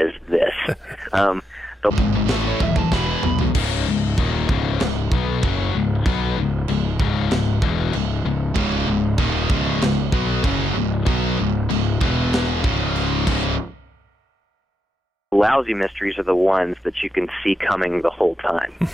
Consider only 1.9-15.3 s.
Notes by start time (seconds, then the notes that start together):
1.95 G#1 C#2 G#2, kick
2.00 C#2
2.15 C#2 G#2
2.26 A2 E3 A3, snare, china
2.31 A1 A2 E3 A3
2.47 C#5
2.60 D#1 A2 E3 E5, kick
2.76 A2 E3 A5, kick
2.92 E1 E2 B2 E3 B5, kick, snare
3.23 B1 E2 B2, mid tom
3.39 E2 B2, floor tom
3.55 C#1 C#2 G#2 C#3, kick, crash, china
3.88 C#1 C#2 G#2
4.18 D#1 D#2 A#2 D#3, kick, china
4.49 C#1 C#2 G#2 C#3, kick
4.80 C#1 C#2 G#2, snare, china
5.12 B1 B2 F#3 B3, kick
5.43 F#1 F#2 C#3 F#3, kick, china
5.74 C#1 C#2 G#2
6.06 B1 B2 F#3 B3, kick, china
6.38 C#1 C#2 G#2
6.68 C#1 C#2 G#2, china
7.00 C#1 C#2 G#2 C#3, kick
7.31 C#1 C#2 G#2, snare, china
7.62 E1 E2 B2 E3, kick
7.93 C#1 C#2 G#2, china
8.25 C#1 C#2 G#2
8.56 C#1 C#2 G#2 C#3, kick, china
8.87 C#1 C#2 G#2
9.18 D#1 D#2 A#2 D#3, kick, china
9.50 C#1 C#2 G#2 C#3, kick
9.81 C#1 C#2 G#2, snare, china
10.12 B1 B2 F#3 B3, kick
10.44 F#1 F#2 C#3 F#3, kick, china
10.75 C#1 C#2 G#2
11.05 B1 B2 F#3 B3, kick, china
11.38 C#1 C#2 G#2
11.69 C#1 C#2 G#2, china
12.01 E1 E2 B2 E3, kick
12.33 snare, china
12.63 C#1 C#2 G#2 C#3, kick
12.96 china
13.27 C#1 C#2 G#2 C#3, kick, crash